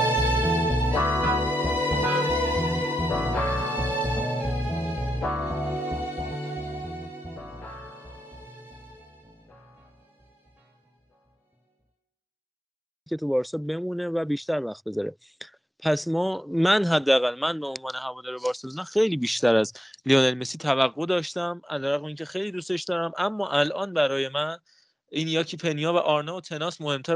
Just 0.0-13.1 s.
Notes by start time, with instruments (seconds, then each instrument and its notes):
Already playing: picked electric bass B2, clav B2 B3 E4 A4 C#5 D5, tonewheel organ D3 A3 B3, violin section A4 A5
0.17 picked electric bass B1
0.43 picked electric bass E2
0.70 picked electric bass B1
0.93 picked electric bass D2, clav D3 B3 E4 F#4 D5, tonewheel organ D3 E4 F#4, violin section B4 B5
1.23 picked electric bass D2, horn section F#3 B3 E4 B4
1.64 picked electric bass D2
1.91 picked electric bass D2
2.03 picked electric bass D3, horn section F#3 B3 E4 B4
2.29 picked electric bass D2
2.55 picked electric bass E2
2.99 picked electric bass E2
3.09 picked electric bass A1, clav D3 B3 E4 F#4 D5
3.25 picked electric bass A#1
3.35 picked electric bass B1, clav B2 F#3 A3 E4 C#5 D5, tonewheel organ A3, violin section A4 A5
3.78 picked electric bass B1
4.04 picked electric bass B1
4.17 picked electric bass B2
4.42 picked electric bass B1, violin section G#4 G#5
4.69 picked electric bass E2
4.97 picked electric bass B1
5.21 picked electric bass D2, clav D3 B3 E4 F#4 D5, tonewheel organ D3 E4 F#4, violin section F#4 F#5
5.50 picked electric bass D2
5.91 picked electric bass D2
6.18 picked electric bass D2
6.31 picked electric bass D3
6.56 picked electric bass D2
6.83 picked electric bass E2
7.24 picked electric bass E2
7.36 picked electric bass A1, clav D3 B3 E4 F#4 D5
7.51 picked electric bass A#1
7.62 picked electric bass B1, clav B2 B3 C#4 E4 A4 C#5, tonewheel organ A3 B3, violin section A4 A5
7.70 clav D4
8.04 picked electric bass B1
8.31 picked electric bass B1
8.43 picked electric bass B2
8.70 picked electric bass B1
8.97 picked electric bass D2
9.23 picked electric bass A1
9.49 picked electric bass B1, clav B2 B3 C#4 G#4 C#5, tonewheel organ G#3, violin section G#4 G#5
9.57 clav D4
9.76 picked electric bass B1, horn section G#3 C#4 F#4 C#5
10.19 picked electric bass B1
10.45 picked electric bass B1
10.56 picked electric bass B2, horn section G#3 C#4 F#4 C#5
10.83 picked electric bass B2
10.98 picked electric bass B1
11.10 clav B2 B3 D4 G#4 C#5
11.24 picked electric bass B1
11.37 violin section F#4 F#5
11.52 picked electric bass B2
11.79 picked electric bass A#1